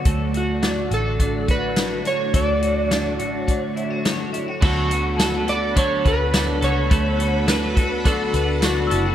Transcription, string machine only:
X:1
M:4/4
L:1/8
Q:1/4=105
K:D
V:1 name="String machine"
[D,A,DF]8- | [D,A,DF]8 | [DAfb]8- | [DAfb]8 |]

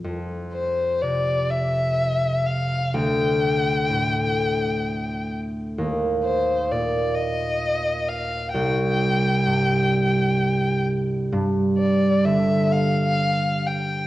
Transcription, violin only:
X:1
M:3/4
L:1/8
Q:1/4=64
K:F
V:1 name="Violin"
z c d e2 f | g4- g z | z c d _e2 f | g4- g z |
z d e f2 g |]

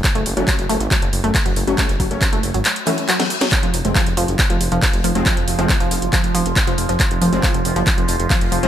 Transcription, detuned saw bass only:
X:1
M:4/4
L:1/16
Q:1/4=138
K:Gblyd
V:1 name="Detuned saw bass" clef=bass
z G,,, G,,, G,,, z G,,, G,,, A,,, z G,,, G,,, G,,, z G,,, G,,, G,,, | z G,,, G,,, G,,, z G,,, G,,, A,,, z8 | z F,,, F,,, F,,, z F,,, F,,, G,,, z F,,, F,,, F,,, z F,,, F,,, F,,, | z F,,, F,,, F,,, z F,,, F,,, G,,, z F,,, F,,, F,,, z F,,, F,,, F,,, |
z F,,, F,,, F,,, z F,,, F,,, G,,, z F,,, F,,, F,,, z F,,, F,,, F,,, |]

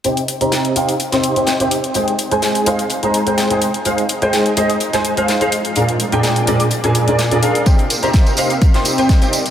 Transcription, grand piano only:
X:1
M:4/4
L:1/16
Q:"Swing 16ths" 1/4=126
K:Cm
V:1 name="Grand piano"
[C,EGcg] z2 [C,EGcb]3 [C,EGcf] z2 [C,EGcc']2 [C,EGcg]2 [C,EGcg] z2 | [A,EAcg] z2 [A,EAca]3 [A,EAcf] z2 [A,EAcb]2 [A,EAcg]2 [A,EAcg] z2 | [A,EAcf] z2 [A,EAcg]3 [A,EAce] z2 [A,EAca]2 [A,EAcf]2 [EAcf] z2 | [B,,DABf] z2 [B,,DABg]3 [B,,DABd] z2 [B,,DABa]2 [B,,DABd]2 [B,,DABd] [DABf]2 |
[C,EGcg] z2 [C,EGcb]3 [C,EGcf] z2 [C,EGcc']2 [C,EGcg]2 [C,EGcg] z2 |]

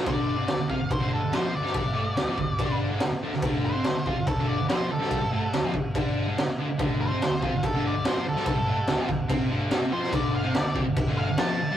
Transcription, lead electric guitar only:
X:1
M:4/4
L:1/8
Q:1/4=143
K:Clyd
V:1 name="Lead electric guitar"
d3 =f c A c d- | d4- d z3 | z c2 =F A d c A- | A3 z4 z |
z c2 =F A d c A- | A3 z4 c | d =f d z2 f a2 |]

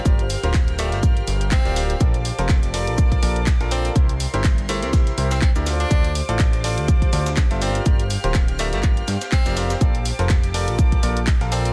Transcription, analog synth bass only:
X:1
M:4/4
L:1/16
Q:"Swing 16ths" 1/4=123
K:Gdor
V:1 name="Analog synth bass" clef=bass
G,,,2 z D,,,4 G,,,2 z G,,,2 z D,,,2 z | B,,,2 z F,,,4 B,,,2 z B,,,2 z B,,,2 z | C,,2 z G,,,4 C,,2 z C,,2 z D,,2 z | D,,2 z A,,,4 D,,2 z D,,2 z G,,,2 z |
G,,,2 z D,,,4 G,,,2 z G,, z2 F,,,2 z | B,,,2 z F,,,4 B,,,2 z B,,,2 z B,,,2 z |]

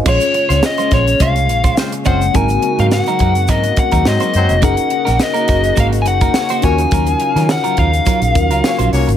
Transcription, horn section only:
X:1
M:4/4
L:1/16
Q:"Swing 16ths" 1/4=105
K:Bbm
V:1 name="Horn section"
z12 [A,CFc] z [A,CFc]2 | z12 [G,CEc] z [G,CEc]2 | z12 [B,DGd] z [B,DGd]2 | z12 [B,DGd] z [B,DGd]2 |]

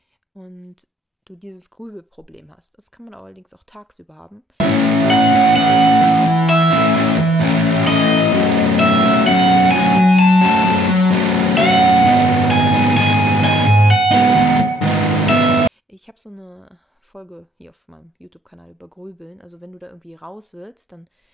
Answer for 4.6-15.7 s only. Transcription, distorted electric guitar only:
X:1
M:4/4
L:1/16
Q:1/4=65
K:Alyd
V:1 name="Distorted electric guitar"
[E,A,CE]3 [A,CE] [E,A,CE]2 [E,A,CE]3 [A,CE] [E,A,CE]2 [E,A,CE]2 [E,A,CE]2 | [F,A,CF]3 [A,CF] [F,A,CF]2 [F,A,CF]3 [A,CF] [F,A,CF]2 [F,A,CF]2 [F,A,CF]2 | [G,,D,G,B,D]3 [G,B,D] [G,,D,G,B,D]2 [D,G,B,D]3 [G,B,D] [D,G,B,D]2 [G,,D,G,B,D]2 [D,G,B,D]2 |]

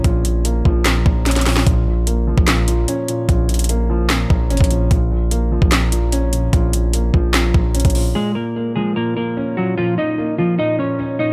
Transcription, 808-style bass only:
X:1
M:4/4
L:1/16
Q:1/4=148
K:Bbm
V:1 name="808-style bass" clef=bass
B,,,6 B,,,4 B,,,6 | B,,,6- B,,, B,,,4- B,,, z4 | B,,,8- B,,,2 B,,,2 A,,, B,,,3 | B,,,6- B,,, B,,,8- B,,, |
B,,,6 B,,,4 B,,,3 B,,,3 | z16 | z16 |]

